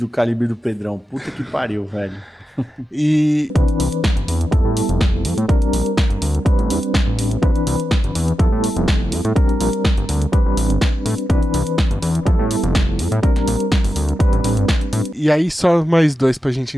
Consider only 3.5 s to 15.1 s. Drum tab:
HH |xxoxxxoxx-oxx-ox|xxoxxxoxxxoxx-ox|xxoxxxoxx-oxx-ox|xxoxxxoxx-oxx-ox|
SD |----o-------o---|----o-------o---|----o-------o---|----o-------o---|
BD |o---o---o---o---|o---o---o---o---|o---o---o---o---|o---o---o---o---|

HH |xxoxxxoxx-oxx-ox|xxoxxooxxxoxxxox|
SD |----o-------o---|-o--o-------o---|
BD |o---o---o---o---|o---o---o---o---|